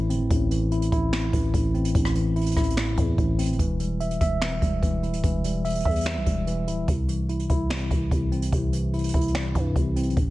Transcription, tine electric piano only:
Already playing: A2 E3 C4 E4
0.10 C4
0.31 A2
0.51 E3
0.72 E4
0.92 E4
1.13 A2
1.33 E3
1.54 A2
1.74 C4
1.95 A2
2.16 E3
2.36 E4
2.57 E4
2.77 A2
2.98 E3
3.18 A2
3.39 C4
3.59 E3
3.80 G3
4.00 E5
4.21 E5
4.42 E3
4.62 G3
4.83 E3
5.03 E4
5.24 E3
5.44 G3
5.65 E5
5.85 E5
6.06 E3
6.26 G3
6.47 E3
6.68 E4
6.88 C3
7.09 E3
7.29 E4
7.50 E4
7.70 C3
7.91 E3
8.11 C3
8.32 C4
8.52 C3
8.73 E3
8.94 E4
9.14 E4
9.35 C3
9.55 E3
9.76 C3
9.96 C4
10.17 A2

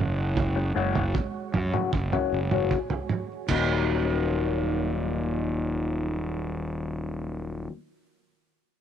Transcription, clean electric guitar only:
0.56 muted clean electric guitar stroke
0.75 C#3 F#3 C#4 F#4
1.14 muted clean electric guitar stroke
1.74 C#3 F#3 C#4 F#4
1.93 muted clean electric guitar stroke
2.13 C#3 F#3 C#4 F#4
2.52 C#3 F#3 C#4 F#4
2.91 muted clean electric guitar stroke
3.49 D#2 A#2 D#3 F#3 A#3
3.53 D#4

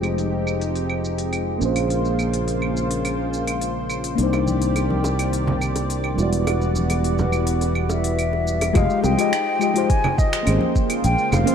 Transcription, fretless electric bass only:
Already playing: F1
1.61 A#1
4.18 C2
6.18 E1
8.75 F1
9.04 C2
10.47 G#1
11.04 A#1
11.32 F1

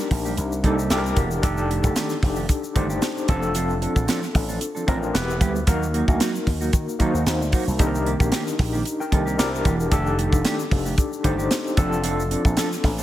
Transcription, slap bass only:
0.11 A#1
0.37 C2
0.64 C2
0.90 C2
1.17 E1
1.43 F1
1.84 F1
2.23 F1
2.76 G1
3.28 F1
3.96 A#1
4.35 A1
4.88 A1
5.14 E1
5.41 D2
5.67 D#2
6.08 D2
6.47 D#2
6.73 D#3
7.00 D#3
7.14 D#2
7.26 D#2
7.41 D2
7.67 C2
7.79 C2
8.20 A#1
8.59 A#1
9.12 C2
9.38 C2
9.65 E1
9.91 F1
10.32 F1
10.71 F1
11.24 G1
11.78 F1
12.45 A#1
12.84 A1

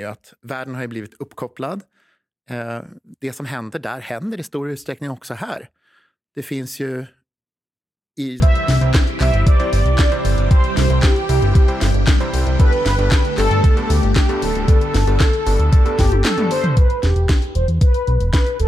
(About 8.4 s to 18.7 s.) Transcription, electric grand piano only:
8.42 C3 G3 C4 E4 C5
8.81 C3 G3 C4 E4 C5
9.20 C3 G3 C4 E4 C5
9.60 C3 G3 C4 E4 C5
10.12 C3 G3 C4 E4 C5
10.51 C3 G3 C4 E4 C5
10.90 C3 G3 C4 E4 C5
11.29 C3 G3 C4 E4 C5
11.68 C3 G3 C4 E4 C5
12.20 C3 G3 C4 E4 C5
12.60 G2 G3 B3 D4 A4
12.99 G2 G3 B3 D4 A4
13.38 G2 G3 B3 D4 A4
13.77 G2 G3 B3 D4 A4
14.29 G2 G3 B3 D4 A4
14.68 G2 G3 B3 D4 A4
15.07 G2 G3 B3 D4 A4
15.46 G2 G3 B3 D4 A4
15.86 G2 G3 B3 D4 A4
16.38 G2 G3 B3 D4 A4

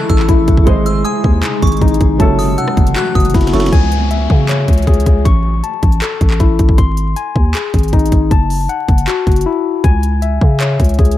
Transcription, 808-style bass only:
0.10 A1
0.29 A1
0.48 A1
0.67 G#1
1.24 D#2
1.62 G#1
1.82 G#1
2.01 G#1
2.20 F#1
2.77 F#1
3.15 F#1
3.34 F#1
3.53 F#1
3.73 C#2
4.30 C#3
4.68 C#2
4.87 C#2
5.06 C#2
5.25 A1
5.83 A1
6.21 A1
6.40 A1
6.59 A1
6.78 G#1
7.36 D#2
7.74 G#1
7.93 G#1
8.12 G#1
8.31 F#1
8.88 F#1
9.27 F#1
9.84 C#2
10.41 C#3
10.80 C#2
10.99 C#2

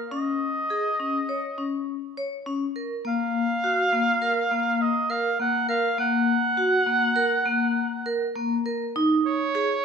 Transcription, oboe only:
0.12 D#5
3.07 F5
4.81 D#5
5.10 F5
5.41 F#5
5.69 F5
5.99 F#5
9.26 C#5

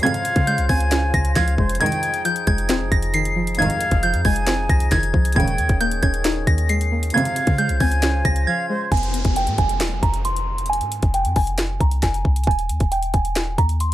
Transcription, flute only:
0.03 F5
0.69 G#5
1.36 F5
1.58 C5
1.81 G5
3.58 F5
4.25 G#5
5.36 G5
7.14 F5
7.81 G#5
8.47 F5
8.70 C5

